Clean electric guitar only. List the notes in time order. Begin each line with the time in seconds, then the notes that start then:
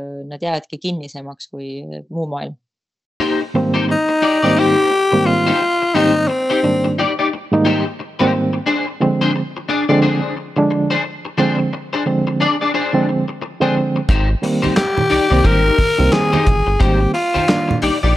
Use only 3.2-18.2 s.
3.20 D#4 G4 C5
3.41 muted clean electric guitar stroke
3.55 muted clean electric guitar stroke
3.74 D#4 G4 C5
3.88 muted clean electric guitar stroke
4.09 muted clean electric guitar stroke
4.22 D#4 G4 D5
4.42 D#4 G4 D5
4.56 D#4 G4 C5
4.91 muted clean electric guitar stroke
5.12 muted clean electric guitar stroke
5.26 muted clean electric guitar stroke
5.47 D#4 G4 C5
5.61 muted clean electric guitar stroke
5.82 muted clean electric guitar stroke
5.95 D#4 G4 C5
6.15 muted clean electric guitar stroke
6.29 muted clean electric guitar stroke
6.50 D#4 G4 C5
6.64 muted clean electric guitar stroke
6.84 muted clean electric guitar stroke
6.98 D#4 G4 D5
7.19 D#4 G4 D5
7.33 muted clean electric guitar stroke
7.53 muted clean electric guitar stroke
7.65 D#4 G4 C5
7.86 muted clean electric guitar stroke
7.99 muted clean electric guitar stroke
8.19 D#4 G4 C5
8.33 muted clean electric guitar stroke
8.53 muted clean electric guitar stroke
8.66 D4 G#4 C5
8.87 muted clean electric guitar stroke
9.01 muted clean electric guitar stroke
9.21 D4 G#4 C5
9.36 muted clean electric guitar stroke
9.57 muted clean electric guitar stroke
9.69 D4 G#4 D5
9.89 D4 G#4 D5
10.02 D4 G#4 C5
10.37 muted clean electric guitar stroke
10.56 muted clean electric guitar stroke
10.71 muted clean electric guitar stroke
10.90 D4 G#4 C5
11.04 muted clean electric guitar stroke
11.25 muted clean electric guitar stroke
11.38 D4 G#4 C5
11.59 muted clean electric guitar stroke
11.73 muted clean electric guitar stroke
11.93 D4 G#4 C5
12.06 muted clean electric guitar stroke
12.27 muted clean electric guitar stroke
12.40 D4 G#4 D5
12.61 D4 G#4 D5
12.74 D4 G#4 C5
13.09 muted clean electric guitar stroke
13.28 muted clean electric guitar stroke
13.41 muted clean electric guitar stroke
13.61 D4 G#4 C5
13.77 muted clean electric guitar stroke
13.96 muted clean electric guitar stroke
14.10 D#4 G4 C5
14.29 muted clean electric guitar stroke
14.43 muted clean electric guitar stroke
14.62 D#4 G4 C5
14.76 muted clean electric guitar stroke
14.97 muted clean electric guitar stroke
15.10 D#4 G4 D5
15.30 D#4 G4 D5
15.44 D#4 G4 C5
15.77 muted clean electric guitar stroke
15.98 muted clean electric guitar stroke
16.12 muted clean electric guitar stroke
16.33 D#4 G4 C5
16.46 muted clean electric guitar stroke
16.67 muted clean electric guitar stroke
16.80 D#4 G4 C5
17.01 muted clean electric guitar stroke
17.14 muted clean electric guitar stroke
17.34 D#4 G4 C5
17.48 muted clean electric guitar stroke
17.68 muted clean electric guitar stroke
17.82 D#4 G4 D5
18.03 D#4 G4 D5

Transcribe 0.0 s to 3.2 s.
nad jäävadki kinnisemaks kui muu maailm.